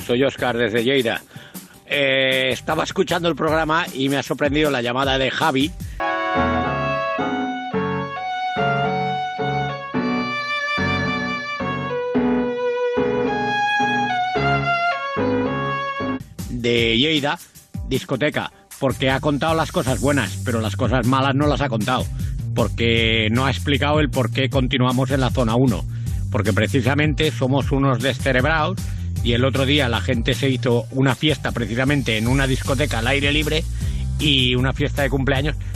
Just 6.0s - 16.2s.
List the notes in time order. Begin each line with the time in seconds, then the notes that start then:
Already playing: E4 F#4 C#5
6.02 G#5
6.09 F#5
6.35 E1 E2 E3 F#3 A3 C#4 F#4
6.63 C#2 C#3 F3 B3 C#4 G#4 E5
7.18 G#1 G#2 F3 B3 C#4 G#4 F#5
7.73 F#1 F#2 F#3 A3 C#4 A4 C#5
8.16 F#5
8.56 C#2 C#3 F#3 A3 C#4 A4 F5
8.83 F#1 F#2 F#3 A3 C#4 A4 F#5
9.38 C#2 C#3 F#3 A3 C#4 A4 F#5
9.69 C#5
9.94 B1 B2 D3 F#3 B3 F#4 D5
10.77 F#1 F#2 D3 F#3 B3 F#4
11.05 B1 B2 D3 F#3 B3 F#4
11.59 F#1 F#2 D3 F#3 B3 F#4 C#5
11.90 B4
12.14 B1 B2 D3 G#3 B3 G#4 B4
12.97 B1 B2 D3 G#3 B3 G#4
13.23 B1 B2 D3 G#3 B3 G#4 G#5
13.79 B1 B2 D3 G#3 B3 G#4
14.09 F#5
14.35 C#2 C#3 F3 G#3 C#4 G#4 F5
14.63 F5
14.91 C#5
15.16 G#1 G#2 F3 G#3 C#4 G#4 B4
15.44 C#2 C#3 F3 G#3 C#4 G#4 C#5
15.99 G#1 G#2 F3 G#3 C#4 G#4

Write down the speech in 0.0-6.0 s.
Soy Oscar desde Lleida. Eh, estaba escuchando el programa y me ha sorprendido la llamada de Javi